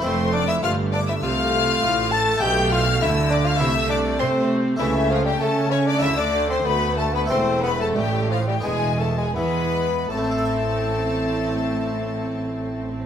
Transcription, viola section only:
\new Staff \with { instrumentName = "Viola section" } { \time 4/4 \key a \minor \tempo 4 = 96 a4 a4 a2 | a2 a4 a4 | a4 a4 a2 | a2 gis4 gis8 r8 |
c'1 | }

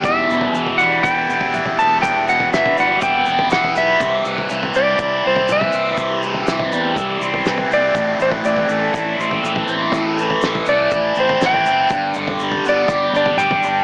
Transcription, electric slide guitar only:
\new Staff \with { instrumentName = "Electric slide guitar" } { \time 4/4 \key e \minor \tempo 4 = 122 e''4. fis''8 g''4. a''8 | g''8 fis''8 e''8 fis''8 g''4 fis''8 e''8~ | e''8 r4 d''4 c''8 e''4~ | e''8 r2. d''8~ |
d''8 c''8 d''4. r4. | r4. d''4 c''8 g''4~ | g''8 r4 d''4 d''8 g''4 | }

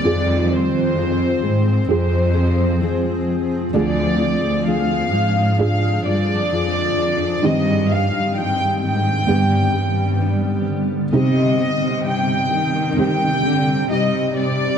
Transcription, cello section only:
\new Staff \with { instrumentName = "Cello section" } { \clef bass \time 4/4 \key c \minor \tempo 4 = 65 f,8. f,8. aes,8 f,4. r8 | d,8. d,8. aes,4 g,8 f,8 f,8 | g,8. g,8. aes,8 g,8 g,4 r8 | c8. c8. ees4 d8 c8 c8 | }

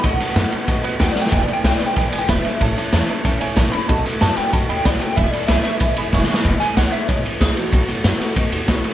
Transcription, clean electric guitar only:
\new Staff \with { instrumentName = "Clean electric guitar" } { \time 4/4 \key e \major \tempo 4 = 188 fis''2 r4 \tuplet 3/2 { g''8 d''8 g''8 } | \tuplet 3/2 { g''8 d''8 g''8 g''8 d''8 g''8 g''8 d''8 g''8 } e''4~ | e''2 r4. b''8 | a''8 b''8 a''8 g''8 a''8 g''8 d''8 g''8 |
e''8 d''8 e''8 e''2~ e''8 | r8 gis''8 fis''8 e''8 cis''8 b'8 gis'8 fis'8~ | fis'8 r2. r8 | }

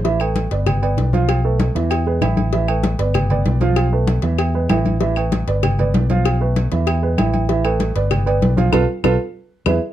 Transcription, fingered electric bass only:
\new Staff \with { instrumentName = "Fingered electric bass" } { \clef bass \time 4/4 \key g \mixolydian \tempo 4 = 193 a,,4. g,,4. b,,4~ | b,,4. e,4. a,,4~ | a,,4. g,,4. b,,4~ | b,,4. e,4. a,,4~ |
a,,4. g,,4. b,,4~ | b,,4. e,4. a,,4~ | a,,4. g,,4. b,,4 | b,,8 r8 b,,8 r4. e,8 r8 | }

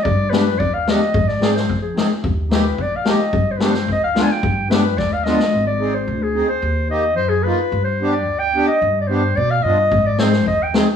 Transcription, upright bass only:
\new Staff \with { instrumentName = "Upright bass" } { \clef bass \time 2/4 \tempo 4 = 109 g,4 ees,4 | aes,4 f,4 | ees,4 bes,,4 | g,4 d,4 |
g,4 ees,4 | aes,,4 d,4 | ees,4 fis,4 | g,4 d,4 |
g,4 b,8 g,8 | aes,4 ees,4 | }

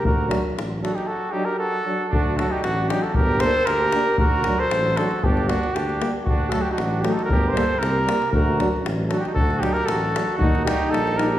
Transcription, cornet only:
\new Staff \with { instrumentName = "Cornet" } { \time 2/4 \tempo 4 = 116 bes'8. r8. a'16 g'16 | a'8 g'16 bes'16 a'4 | fis'8 a'16 g'16 fis'8 g'16 a'16 | bes'8 c''8 bes'4 |
bes'8. c''8. a'8 | g'8 fis'8 g'8. r16 | fis'8 a'16 g'16 fis'8 g'16 a'16 | bes'8 c''8 bes'4 |
bes'8. r8. a'16 g'16 | a'8 g'16 bes'16 a'4 | fis'8 g'8 a'8 bes'8 | }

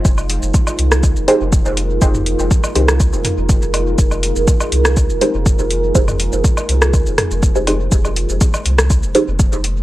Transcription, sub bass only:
\new Staff \with { instrumentName = "Sub bass" } { \clef bass \time 4/4 \key f \minor \tempo 4 = 122 f,,8. f,,16 r8 c,8. f,,16 r16 f,,8 f,,8. | f,,8. f,,16 r8 c,8. f,,16 r16 f,,8 f,,8. | f,,8. f,,16 r8 c,8. f,,16 r16 f,,8 f,,8. | f,,8. f,,16 r8 c,8. f,,16 r16 f,,8 f,,8. |
f,,8. f,,16 r8 c,8. f,,16 r16 f,,8 f,,8. | }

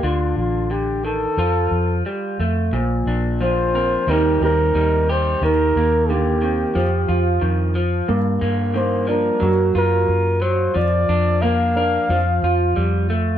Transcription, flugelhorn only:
\new Staff \with { instrumentName = "Flugelhorn" } { \time 4/4 \key bes \major \tempo 4 = 90 f'8 f'8 g'8 a'4. r4 | r4 c''4 bes'8 bes'4 c''8 | bes'4 g'2 r4 | r4 c''8 bes'4 bes'4 c''8 |
d''4 f''2 r4 | }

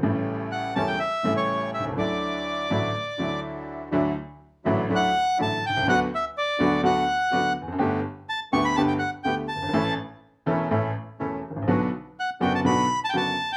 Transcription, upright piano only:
\new Staff \with { instrumentName = "Upright piano" } { \clef bass \time 4/4 \key d \major \tempo 4 = 124 << { <a,, a, cis g a e'>4. <e,, e, cis g a e'>8 r8 <a,, a, cis g a e'>4. | <d, d fis a e'>4. <a,, a, d fis a e'>8 r8 <d, d fis a e'>4. | <d, d fis a e'>8 r4 <a,, a, d fis a e'>8 <d, d fis a e'>8 r8 <a,, a, d fis a e'>8 r8 | <d, d fis b fis'>8 r4 <d, d fis b fis'>8 <d, d fis b fis'>8 r8 <d, d fis b fis'>8 r8 |
<g,, g, d a b g'>8 r4 <d, d a b g'>8 <g,, g, d a b g'>8 r8 <d, d a b g'>8 r8 | <a,, a, e a cis' a'>8 r4 <e,, e, e a cis' a'>8 <a,, a, e a cis' a'>8 r8 <e,, e, e a cis' a'>8 r8 | <b,, b, d fis b fis'>8 r4 <fis,, fis, d fis b fis'>8 <b,, b, d fis b fis'>8 r8 <fis,, fis, d fis b fis'>8 r8 | } \\ { r2. r8 r32 b,,32 c,32 cis,32 | r1 | r2. r8 r32 b,,32 c,32 cis,32 | r2. r8 r32 e,32 f,32 fis,32 |
r2. r8 r32 fis,,32 g,,32 gis,,32 | r2. r8 r32 gis,,32 a,,32 bes,,32 | r1 | } >> }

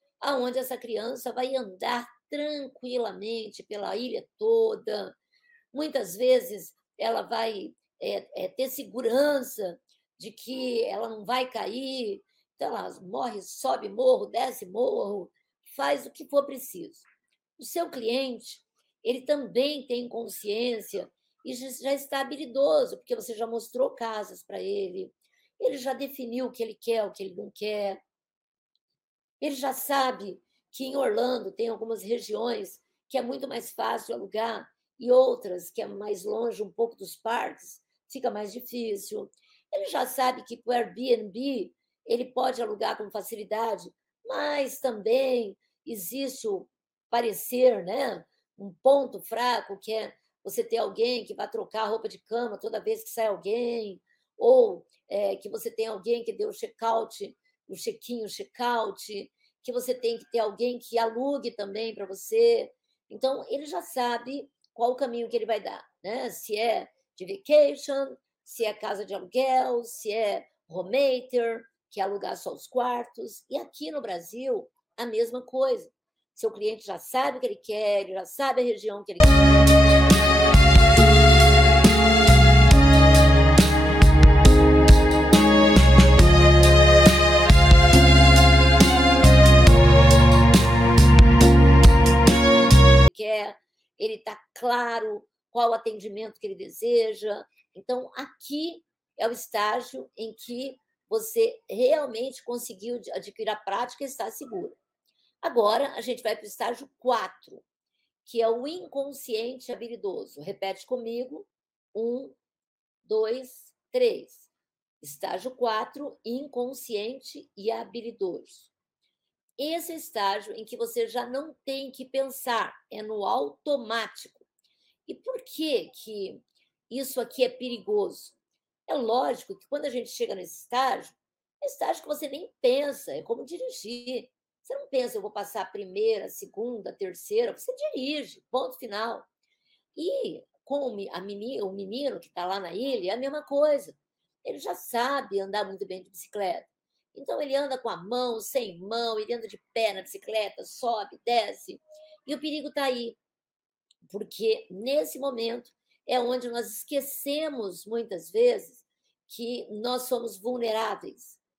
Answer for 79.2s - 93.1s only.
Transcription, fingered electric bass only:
\new Staff \with { instrumentName = "Fingered electric bass" } { \clef bass \time 4/4 \key des \major \tempo 4 = 69 des,4. des,8 des,4. c,8 | des,4. des,2 c,8 | des,4. des,8 des,4. c,8 | des,4. des,8 des,4~ des,16 r16 c,8 | }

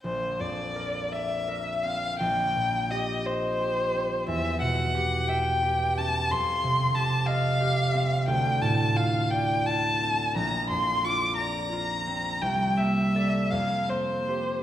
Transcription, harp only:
\new Staff \with { instrumentName = "Harp" } { \time 6/8 \key bes \lydian \tempo 4. = 58 bes,,8 f,8 bes'8 d''8 bes'8 c'8 | bes,,8 bes,8 g'8 ees''8 g'8 c'8 | e,8 b,8 g'8 e''8 g'8 cis'8 | f,8 c8 g'8 ees''8 g'8 c'8 |
d,8 a,8 f'8 d''8 f'8 c'8 | bes,,8 f,8 f'8 d''8 f'8 c'8 | c,8 bes8 <a' d''>8 f,8 bes8 <g' c''>8 | }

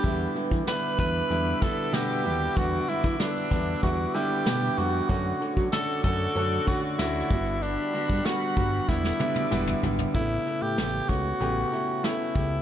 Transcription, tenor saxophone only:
\new Staff \with { instrumentName = "Tenor saxophone" } { \time 4/4 \key e \dorian \tempo 4 = 95 g'8 r8 b'8 b'4 a'8 g'4 | fis'8 e'8 d'4 fis'8 g'4 fis'8~ | fis'8 r8 a'8 a'4 fis'8 e'4 | d'4 fis'4 e'4. r8 |
e'8. g'8. fis'4. e'4 | }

